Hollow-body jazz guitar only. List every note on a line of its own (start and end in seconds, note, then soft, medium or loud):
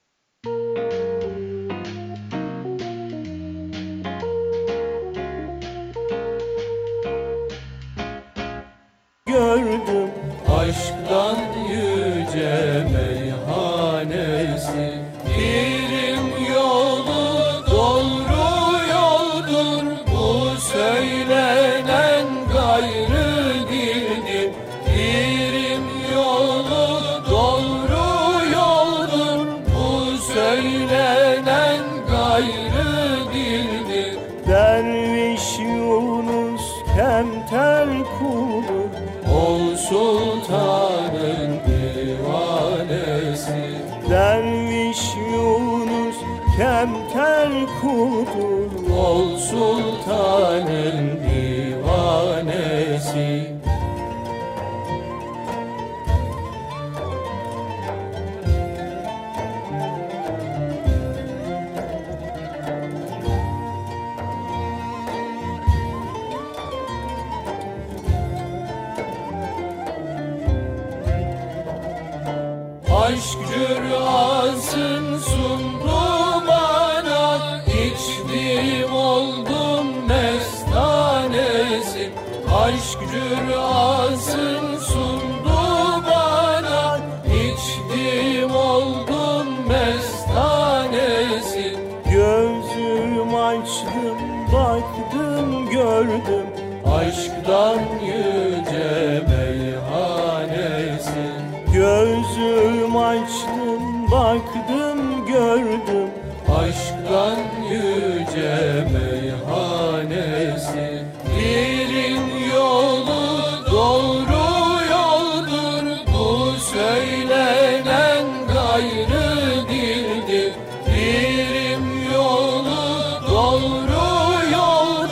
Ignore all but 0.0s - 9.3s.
0.76 1.35 G#3 medium
0.76 1.35 C#4 medium
0.76 1.36 F4 medium
1.70 1.84 F3 medium
1.70 1.84 B3 medium
1.70 1.84 D#4 medium
2.32 2.60 F#3 medium
2.32 2.60 A#3 medium
2.32 2.61 D#4 medium
4.05 4.19 G#3 medium
4.05 4.19 C#4 medium
4.05 4.20 F4 medium
4.68 4.96 G#3 medium
4.68 4.96 C#4 medium
4.68 4.96 F4 medium
5.16 5.44 G#3 medium
5.16 5.44 C#4 medium
5.16 5.44 F4 medium
6.11 6.38 G#3 medium
6.11 6.38 C#4 medium
6.11 6.39 F4 medium
7.05 7.32 G#3 soft
7.05 7.32 C#4 medium
7.05 7.33 F4 medium
7.99 8.17 G#3 medium
7.99 8.17 C#4 medium
7.99 8.17 F4 medium
8.38 8.58 G#3 medium
8.38 8.58 C#4 medium
8.38 8.59 F4 medium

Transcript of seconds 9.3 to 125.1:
gördüm Aşktan yüce meyhanesi Birim yolu doğru yoldur. Bu söylenen gayrı dildir. Birim yolu doğru yoldur. Bu söylenen gayrı dildir. Derviş Yunus kemter kuldur Ol sultanın divanesi. Derviş Yunus kemter kuldur Ol sultanın divanesi Aşk cürasın sundu bana İçtim oldum mestanesi. Aşk cürasın sundu bana İçtim oldum mestanesi. Gözüm açtım baktım gördüm. Aşktan yüce meyhanesi Gözüm açtım baktım gördüm. Aşktan yüce meyhanesi Dilin yolu doğru